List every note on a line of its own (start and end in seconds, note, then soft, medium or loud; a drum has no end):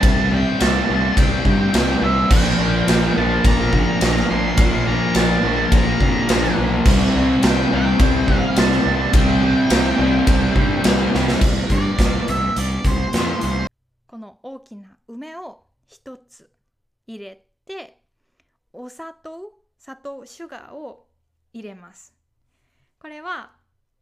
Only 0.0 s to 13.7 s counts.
0.00 0.44 C2 medium
0.00 0.30 C3 medium
0.00 0.31 G3 medium
0.00 0.31 C4 loud
0.00 0.29 A5 loud
0.00 kick loud
0.00 ride bell medium
0.31 0.58 C3 medium
0.31 0.59 G3 medium
0.31 0.60 C4 loud
0.31 0.59 G5 loud
0.59 0.81 C2 loud
0.59 0.86 C3 loud
0.59 0.88 G3 medium
0.59 0.88 C4 loud
0.59 1.19 A5 loud
0.59 snare loud
0.59 ride bell medium
0.88 1.10 C2 medium
0.88 1.15 C3 medium
0.88 1.16 G3 loud
0.88 1.17 C4 medium
1.16 1.37 C2 medium
1.16 1.43 C3 medium
1.16 1.44 G3 loud
1.16 1.45 C4 medium
1.16 2.03 G5 medium
1.16 kick loud
1.16 ride bell medium
1.44 1.66 G2 loud
1.44 1.71 C3 loud
1.44 1.73 G3 loud
1.44 1.73 C4 loud
1.44 kick medium
1.73 1.94 C2 loud
1.73 2.01 C3 medium
1.73 2.01 G3 medium
1.73 2.02 C4 medium
1.73 snare loud
1.73 ride bell medium
2.01 2.22 C2 medium
2.01 2.29 C3 medium
2.01 2.29 G3 medium
2.01 2.30 C4 medium
2.01 2.30 E5 medium
2.30 2.51 A#1 medium
2.30 2.58 A#2 medium
2.30 2.58 F3 loud
2.30 2.59 A#3 loud
2.30 3.13 G5 loud
2.30 kick loud
2.30 crash loud
2.58 2.79 A#1 medium
2.58 2.86 A#2 medium
2.58 2.87 F3 medium
2.58 2.88 A#3 medium
2.87 3.08 A#1 medium
2.87 3.15 A#2 medium
2.87 3.16 F3 loud
2.87 3.17 A#3 loud
2.87 snare loud
2.87 ride bell medium
3.16 3.37 A#1 medium
3.16 3.43 A#2 medium
3.16 3.44 F3 medium
3.16 3.45 A#3 medium
3.16 3.44 A5 medium
3.44 3.85 A#1 loud
3.44 3.71 A#2 loud
3.44 3.72 F3 loud
3.44 3.73 A#3 medium
3.44 4.30 A#5 medium
3.44 kick loud
3.44 ride bell medium
3.72 3.99 A#2 medium
3.72 4.00 F3 loud
3.72 4.00 A#3 loud
3.72 kick medium
4.00 4.22 A#1 loud
4.00 4.28 A#2 medium
4.00 4.29 F3 medium
4.00 4.29 A#3 medium
4.00 snare loud
4.00 ride bell medium
4.17 snare soft
4.29 4.51 A#1 medium
4.29 4.57 A#2 medium
4.29 4.59 F3 medium
4.29 4.59 A#3 medium
4.29 4.87 C6 loud
4.58 4.98 A#1 medium
4.58 4.85 A#2 medium
4.58 4.86 F3 loud
4.58 4.87 A#3 loud
4.58 kick loud
4.58 ride bell medium
4.86 5.15 A#2 medium
4.86 5.15 F3 loud
4.86 5.16 A#3 medium
4.86 5.16 A#5 medium
5.15 5.35 A#1 loud
5.15 5.42 A#2 medium
5.15 5.43 F3 loud
5.15 5.44 A#3 loud
5.15 5.74 A5 medium
5.15 snare loud
5.15 ride bell medium
5.43 5.64 A#1 loud
5.43 5.71 A#2 medium
5.43 5.72 F3 medium
5.43 5.72 A#3 medium
5.72 5.92 A#1 medium
5.72 5.98 A#2 medium
5.72 5.99 F3 medium
5.72 6.00 A#3 medium
5.72 6.55 A#5 medium
5.72 kick loud
5.72 ride bell medium
6.00 6.20 F2 medium
6.00 6.28 A#2 loud
6.00 6.28 F3 loud
6.00 6.29 A#3 loud
6.00 kick medium
6.29 6.49 A#1 loud
6.29 6.55 A#2 medium
6.29 6.56 F3 medium
6.29 6.57 A#3 medium
6.29 snare loud
6.29 ride bell medium
6.44 snare soft
6.57 6.78 B1 loud
6.57 6.84 A#2 loud
6.57 6.84 F3 medium
6.57 6.85 A#3 loud
6.86 7.06 C2 loud
6.86 7.15 C3 medium
6.86 7.15 G3 loud
6.86 7.16 C4 loud
6.86 kick loud
6.86 crash loud
7.15 7.35 C2 loud
7.15 7.42 C3 medium
7.15 7.43 G3 medium
7.15 7.44 C4 loud
7.42 7.64 C2 loud
7.42 7.71 C3 loud
7.42 7.72 G3 loud
7.42 7.72 C4 loud
7.42 snare loud
7.42 ride bell medium
7.47 7.74 G5 loud
7.72 7.92 C2 medium
7.72 7.99 C3 medium
7.72 8.00 G3 medium
7.72 8.01 C4 loud
7.72 8.37 G5 loud
7.99 8.40 C2 loud
7.99 8.27 C3 medium
7.99 8.28 G3 medium
7.99 8.29 C4 loud
7.99 kick loud
7.99 ride bell medium
8.28 8.56 C3 loud
8.28 8.57 G3 loud
8.28 8.58 C4 loud
8.28 kick medium
8.37 8.59 F5 loud
8.56 8.77 C2 medium
8.56 8.85 C3 medium
8.56 8.86 G3 medium
8.56 8.87 C4 medium
8.56 9.11 A5 loud
8.56 snare loud
8.56 ride bell medium
8.72 snare soft
8.85 9.06 C2 medium
8.85 9.12 C3 medium
8.85 9.13 G3 medium
8.85 9.14 C4 loud
9.13 9.54 C2 medium
9.13 9.41 C3 loud
9.13 9.41 G3 loud
9.13 9.42 C4 loud
9.13 11.11 G5 medium
9.13 kick loud
9.13 ride bell medium
9.42 9.69 C3 medium
9.42 9.70 G3 medium
9.42 9.71 C4 medium
9.70 9.91 C2 loud
9.70 9.97 C3 loud
9.70 9.98 G3 loud
9.70 9.99 C4 loud
9.70 snare loud
9.70 ride bell medium
9.98 10.19 C2 medium
9.98 10.26 C3 medium
9.98 10.27 G3 medium
9.98 10.27 C4 medium
10.27 10.48 C2 medium
10.27 10.55 C3 loud
10.27 10.56 G3 medium
10.27 10.56 C4 medium
10.27 kick loud
10.27 ride bell medium
10.56 10.76 G2 medium
10.56 10.84 C3 loud
10.56 10.85 G3 loud
10.56 10.86 C4 loud
10.56 kick medium
10.84 11.05 C2 medium
10.84 11.12 C3 medium
10.84 11.13 G3 medium
10.84 11.14 C4 medium
10.84 snare loud
10.84 ride bell medium
11.13 11.34 C2 medium
11.13 11.40 C3 medium
11.13 11.41 G3 loud
11.13 11.41 C4 medium
11.13 snare medium
11.28 snare loud
11.41 11.61 C2 medium
11.41 kick loud
11.41 crash loud
11.70 11.89 G2 medium
11.70 12.29 D5 medium
11.70 kick medium
11.70 closed hi-hat medium
11.99 12.18 C2 medium
11.99 kick loud
11.99 snare loud
11.99 closed hi-hat medium
12.28 12.47 C2 medium
12.28 12.56 E5 medium
12.28 closed hi-hat medium
12.56 12.76 C2 medium
12.56 12.87 D5 medium
12.56 closed hi-hat medium
12.85 13.04 C2 medium
12.85 13.43 C5 medium
12.85 kick medium
12.85 closed hi-hat medium
13.13 13.33 F2 medium
13.13 snare medium
13.13 closed hi-hat medium
13.41 13.62 C2 medium
13.41 13.67 C5 medium
13.41 closed hi-hat medium